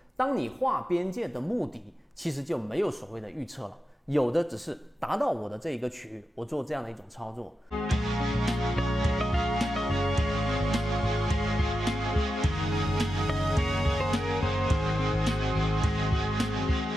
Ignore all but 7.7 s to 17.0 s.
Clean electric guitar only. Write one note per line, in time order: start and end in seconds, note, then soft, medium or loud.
7.70 7.91 D#3 medium
7.70 7.91 G#3 medium
7.70 7.97 C4 medium
7.70 7.97 F#4 medium
7.91 9.04 G#3 medium
8.20 8.75 C#4 medium
8.47 9.32 F4 medium
8.76 9.61 C#4 medium
9.04 9.89 G#3 medium
9.33 10.74 F4 medium
9.61 10.46 C#4 medium
9.89 10.17 G#3 medium
10.18 11.30 G#3 medium
10.46 11.02 C4 medium
10.74 11.58 F4 medium
11.31 12.15 G#3 medium
11.59 12.49 F4 medium
11.87 12.49 C4 medium
12.15 13.56 G#3 medium
12.43 14.70 D#3 medium
12.72 13.27 C#4 medium
13.00 13.85 G#4 medium
13.29 14.12 C#4 medium
13.57 14.41 A#3 medium
13.85 15.26 G#4 medium
14.13 14.76 C#4 medium
14.42 14.76 A#3 medium
14.70 16.96 D#3 loud
14.98 15.54 C4 medium
15.27 16.11 F#4 medium
15.55 16.39 C4 medium
15.84 16.68 G#3 medium
16.12 16.96 F#4 medium
16.40 16.96 C4 medium
16.68 16.96 G#3 medium